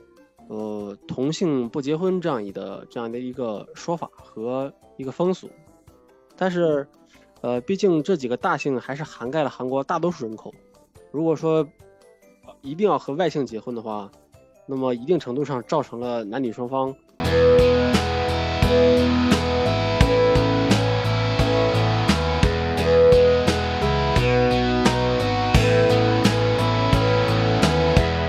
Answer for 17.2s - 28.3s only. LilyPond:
<<
  \new Staff \with { instrumentName = "Tonewheel organ" } { \time 4/4 \key a \lydian \tempo 4 = 87 r1 | r1 | r1 | <a' cis'' b''>2.~ <a' cis'' b''>8 <gis' e'' b''>8 | }
  \new Staff \with { instrumentName = "Overdriven electric guitar" } { \time 4/4 \key a \lydian e,8 gis8 b8 e'8 b8 gis8 b8 e'8 | a,8 b8 cis'8 e'8 cis'8 b8 cis'8 e,8 | e,8 gis8 b8 e'8 b,8 b8 dis'8 fis'8 | a,8 b8 cis'8 e'8 cis'8 b8 cis'8 e,8 | }
  \new Staff \with { instrumentName = "Twelve-string acoustic guitar" } { \time 4/4 \key a \lydian <e, b, e gis b e'>4 <e gis b e'>4 <e, b, e gis b e'>4 <e gis b e'>8 <e gis b e'>8 | <a, e b cis' e'>4 <e b cis' e'>4 <a, e b cis' e'>4 <b cis' e'>8 <e gis b gis'>8 | <e, b, e gis b gis'>4 <e gis b gis'>8 <e gis b gis'>8 <b, fis b dis' fis'>4 <fis b dis' fis'>8 <b dis' fis'>8 | <a, e b cis' e'>4 <e b cis' e'>8 <b cis' e'>8 <a, e b cis' e'>4 <b cis' e'>8 <e gis b e'>8 | }
  \new Staff \with { instrumentName = "Picked electric bass" } { \clef bass \time 4/4 \key a \lydian e,,8 e,,8 e,,8 e,,8 e,,8 e,,8 e,,8 gis,,8 | a,,8 a,,8 a,,8 a,,8 a,,8 a,,8 dis,8 e,,8 | e,,8 e,,8 e,,8 cis,8 b,,8 b,,8 b,,8 gis,,8 | a,,8 a,,8 a,,8 a,,8 a,,8 a,,8 dis,8 e,,8 | }
  \new DrumStaff \with { instrumentName = "Drums" } \drummode { \time 4/4 hh8 <hh bd>8 <hh sn>8 hh8 <hh bd>8 hh8 <hh sn>8 hh8 | <hh bd>8 <hh bd>8 <hh sn>8 hh8 <hh bd>8 hh8 <hh sn>8 <hh bd>8 | hh8 <hh bd>8 <hh sn>8 hh8 <hh bd>8 hh8 <hh sn>8 hh8 | <cymc bd>8 hh8 <hh sn>8 hh8 <hh bd>8 hh8 <hh sn>8 <hh bd>8 | }
>>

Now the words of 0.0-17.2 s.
呃，同姓不结婚这样一的这样的一个说法和一个风俗，但是，呃，毕竟这几个大姓还是涵盖了韩国大多数人口，如果说一定要和外姓结婚的话，那么一定程度上造成了男女双方，